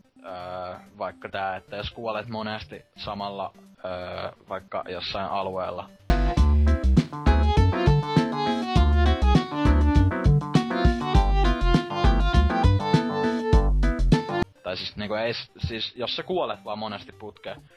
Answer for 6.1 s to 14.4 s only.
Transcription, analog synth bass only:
6.10 6.28 G1 medium
6.37 6.74 D2 loud
6.84 6.95 C2 medium
7.27 7.51 D2 medium
7.57 7.70 F#2 loud
7.87 7.99 D3 loud
8.76 9.12 D2 loud
9.22 9.33 C2 loud
9.66 9.89 D2 medium
9.96 10.08 F#2 loud
10.26 10.38 D3 medium
11.15 11.51 G1 loud
11.61 11.72 F1 loud
12.04 12.28 G1 medium
12.35 12.47 D2 medium
12.64 12.77 G2 loud
13.53 13.90 G1 loud
13.99 14.10 F1 loud

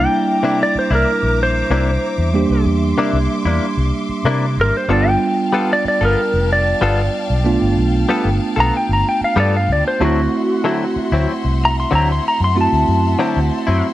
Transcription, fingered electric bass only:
0.75 muted fingered electric bass stroke soft
0.90 1.03 C2 medium
1.23 1.62 A#1 medium
1.70 1.96 C2 loud
2.18 2.44 E2 medium
2.50 2.63 C2 medium
2.65 2.92 E2 loud
3.13 3.26 C2 medium
3.45 3.58 E2 medium
3.77 3.90 C2 medium
4.09 muted fingered electric bass stroke soft
4.24 4.58 C3 loud
4.57 4.70 G#1 medium
4.88 5.15 G1 medium
5.85 muted fingered electric bass stroke soft
6.01 6.14 G1 medium
6.34 6.73 F1 medium
6.82 7.08 G1 loud
7.30 7.56 B1 medium
7.62 7.74 G1 medium
7.77 8.03 B1 medium
8.25 8.38 G1 medium
8.57 8.70 B1 medium
8.89 9.02 G1 medium
9.21 muted fingered electric bass stroke soft
9.36 9.70 G2 medium
9.68 9.82 D2 medium
10.00 10.27 D2 medium
10.96 muted fingered electric bass stroke soft
11.12 11.25 D2 medium
11.44 11.84 C2 medium
11.92 12.18 D2 loud
12.40 12.66 F#2 medium
12.72 12.85 D2 medium
12.88 13.14 F#2 medium
13.36 13.49 D2 medium
13.68 13.81 F#2 medium

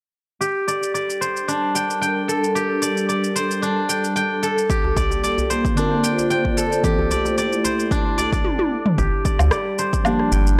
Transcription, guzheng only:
0.41 2.55 G4 medium
0.68 0.94 D5 medium
0.94 2.79 D5 medium
1.21 3.19 C5 medium
1.48 3.62 D4 medium
1.75 2.01 G5 medium
2.01 3.57 G5 medium
2.28 4.42 A4 medium
2.55 4.69 G4 medium
2.82 3.08 D5 medium
3.09 4.93 D5 medium
3.36 5.33 C5 medium
3.62 5.76 D4 medium
3.89 4.15 G5 medium
4.16 5.71 G5 medium
4.43 6.57 A4 medium
4.70 6.84 G4 medium
4.96 5.23 D5 medium
5.23 7.08 D5 medium
5.50 7.48 C5 medium
5.77 7.91 D4 medium
6.03 6.30 G5 medium
6.30 7.86 G5 medium
6.57 8.77 A4 medium
6.84 8.98 G4 medium
7.11 7.37 D5 medium
7.38 8.17 D5 medium
7.64 9.62 C5 medium
7.91 10.05 D4 medium
8.18 8.32 D5 medium
8.32 9.24 D5 medium
8.98 10.60 G4 medium
9.25 9.51 D5 medium
9.52 10.60 D5 medium
9.79 10.60 C5 medium
10.05 10.60 D4 medium
10.32 10.58 G5 medium

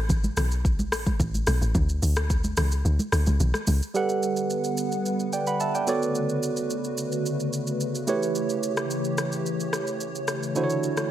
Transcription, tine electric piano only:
3.94 5.83 G3 medium
3.94 5.84 G4 medium
3.94 5.84 A4 medium
3.94 5.84 B4 medium
3.94 5.04 F#5 medium
5.33 5.47 D5 medium
5.33 5.46 G5 medium
5.47 5.60 F#5 medium
5.47 5.60 B5 medium
5.60 5.74 E5 medium
5.60 5.74 A5 medium
5.75 5.88 D5 medium
5.75 6.01 G5 medium
5.87 8.04 B3 medium
5.87 8.04 F#4 medium
5.87 8.04 A4 medium
5.87 8.04 C#5 medium
5.87 8.05 D5 medium
8.07 10.24 A3 medium
8.07 10.24 E4 medium
8.07 10.24 G4 medium
8.07 10.25 B4 medium
8.07 10.25 C#5 medium
10.55 11.10 D3 medium
10.55 11.10 D4 medium
10.55 11.10 E4 medium
10.55 11.10 F#4 medium
10.55 10.63 C5 medium
10.64 11.10 C#5 medium

